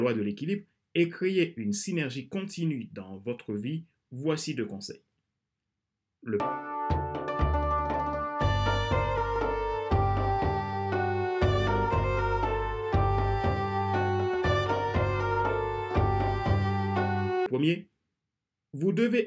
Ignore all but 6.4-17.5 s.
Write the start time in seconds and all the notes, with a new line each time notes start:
Already playing: D4 F#4 A4
6.40 tombak tek, frame drum
6.90 D3, frame drum, tombak dum
7.15 tombak tek, frame drum
7.28 D5
7.39 D2, frame drum, tombak dum
7.53 D4
7.62 D4
7.66 tombak ka
7.71 D4
7.78 D4
7.85 D4
7.90 D4, tombak tek, frame drum
7.99 D4
8.04 D4, tombak ka
8.13 D4
8.41 G1 D5, frame drum, tombak dum
8.66 A#4, tombak tek, frame drum
8.91 G1 C5, tombak dum, frame drum
9.17 A#4
9.36 A#4
9.41 A4, tombak tek, frame drum
9.91 G1 G4, tombak dum, frame drum
10.17 tombak tek, frame drum
10.42 G2, frame drum, tombak dum
10.67 tombak ka
10.92 F#4, tombak tek, frame drum
11.41 G1 D5, frame drum, tombak dum
11.67 A#4, tombak tek, frame drum
11.90 G1 C5, frame drum, tombak dum
11.98 A#4
12.04 C5
12.17 A#4
12.43 A4, tombak tek, frame drum
12.84 A4
12.92 G1 G4, frame drum, tombak dum
13.18 tombak tek, frame drum
13.44 G2, frame drum, tombak dum
13.70 tombak ka
13.93 F#4, tombak tek, frame drum
14.07 tombak ka
14.20 tombak tek
14.33 tombak ka
14.44 G1 D5, frame drum, tombak dum
14.68 A#4, tombak tek, frame drum
14.94 G1 C5, tombak dum, frame drum
15.20 A#4
15.39 A#4
15.45 A4, tombak tek, frame drum
15.90 F#4 G4
15.95 G1 G4, frame drum, tombak dum
16.20 tombak tek, frame drum
16.46 G2, frame drum, tombak dum
16.72 tombak ka
16.95 F#4, tombak tek, frame drum